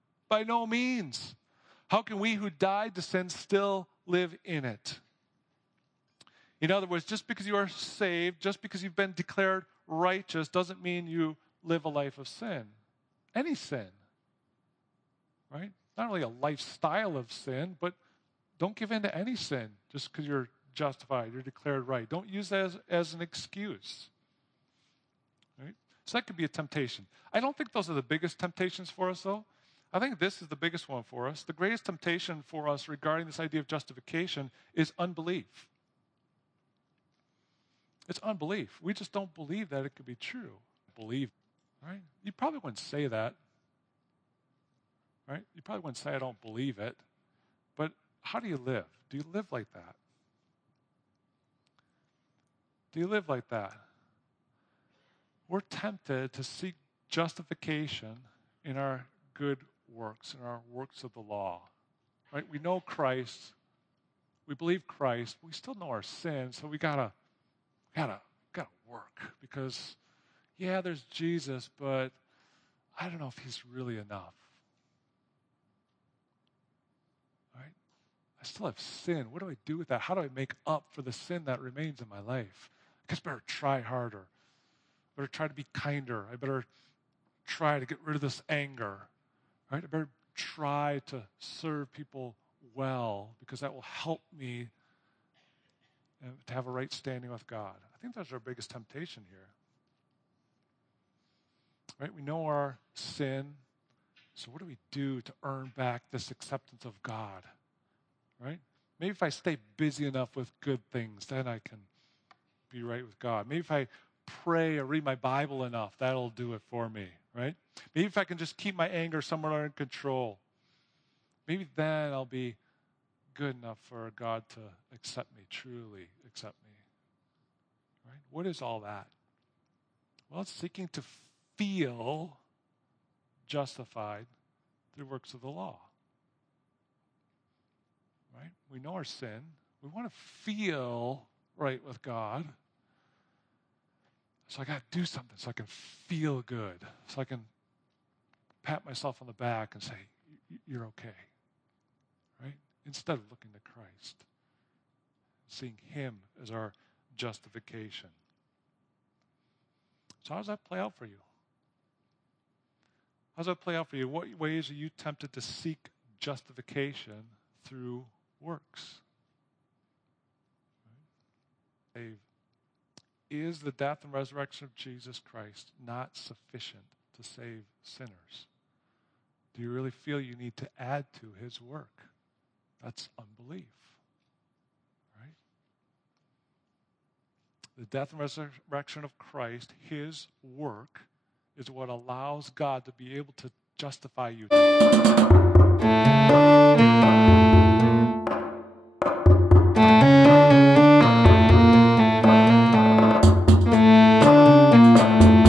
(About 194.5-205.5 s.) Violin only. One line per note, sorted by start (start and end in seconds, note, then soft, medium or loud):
194.50 195.06 D5 medium
195.81 196.31 A3 medium
196.29 196.77 D4 loud
196.78 197.04 A#3 medium
197.03 198.02 A3 medium
199.77 200.03 A3 medium
200.02 200.27 C#4 medium
200.25 200.51 D4 loud
200.50 200.77 C#4 medium
200.75 201.03 D4 medium
201.01 201.26 A#3 medium
201.24 201.52 A3 medium
201.51 202.01 A#3 medium
201.99 202.24 A3 medium
202.24 202.51 A3 medium
202.50 202.76 A#3 medium
202.74 203.11 A3 medium
203.66 203.75 A#3 medium
203.73 204.25 A3 medium
204.24 204.74 D4 medium
204.73 205.00 A#3 medium
204.98 205.49 A3 medium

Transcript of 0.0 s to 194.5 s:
By no means. How can we who died to sin still live in it? In other words, just because you are saved, just because you've been declared righteous, doesn't mean you live a life of sin. Any sin. Right? not only a lifestyle of sin, but don't give in to any sin just because you're justified, you're declared right. Don't use that as, as an excuse. So that could be a temptation. I don't think those are the biggest temptations for us, though. I think this is the biggest one for us. The greatest temptation for us regarding this idea of justification is unbelief. It's unbelief. We just don't believe that it could be true. Believe, right? You probably wouldn't say that right? You probably wouldn't say, I don't believe it. But how do you live? Do you live like that? Do you live like that? We're tempted to seek justification in our good works, in our works of the law. Right? We know Christ. We believe Christ. we still know our sin, so we gotta gotta gotta work because yeah, there's Jesus, but I don't know if he's really enough. Right? I still have sin. What do I do with that? How do I make up for the sin that remains in my life? I guess better try harder. I better try to be kinder. I better try to get rid of this anger. Right? I better try to serve people well because that will help me uh, to have a right standing with God. I think that's our biggest temptation here. Right? We know our sin. So, what do we do to earn back this acceptance of God? right? Maybe if I stay busy enough with good things, then I can be right with God. Maybe if I pray or read my Bible enough, that'll do it for me, right? Maybe if I can just keep my anger somewhere under control, maybe then I'll be good enough for God to accept me, truly accept me. Right? What is all that? Well, it's seeking to feel justified through works of the law right? We know our sin. We want to feel right with God. So I got to do something so I can feel good, so I can pat myself on the back and say, You're okay. Right? Instead of looking to Christ, seeing Him as our justification. So, how does that play out for you? How does that play out for you? What ways are you tempted to seek justification through works? Right? Is the death and resurrection of Jesus Christ not sufficient to save sinners? Do you really feel you need to add to his work? That's unbelief. Right? The death and resurrection of Christ, his work, is what allows God to be able to justify you,